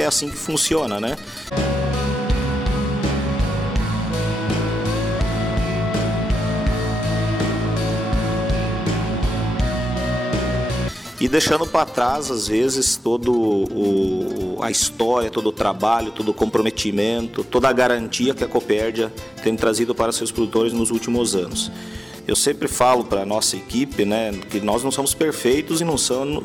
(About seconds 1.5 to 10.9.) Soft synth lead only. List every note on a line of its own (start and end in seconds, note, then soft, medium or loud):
1.50 1.93 C#5 loud
1.93 2.27 B4 medium
2.28 3.35 B4 medium
4.10 4.85 B4 loud
4.84 5.20 C#5 loud
5.19 6.33 E5 loud
6.31 7.77 D#5 loud
7.76 8.10 C#5 medium
8.11 9.18 C#5 medium
9.59 9.93 D#5 medium
9.95 10.70 D#5 medium
10.69 10.88 C#5 medium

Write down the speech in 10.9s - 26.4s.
E deixando para trás, às vezes, todo o, a história, todo o trabalho, todo o comprometimento, toda a garantia que a Copérdia tem trazido para seus produtores nos últimos anos. Eu sempre falo para a nossa equipe, né, que nós não somos perfeitos e não somos,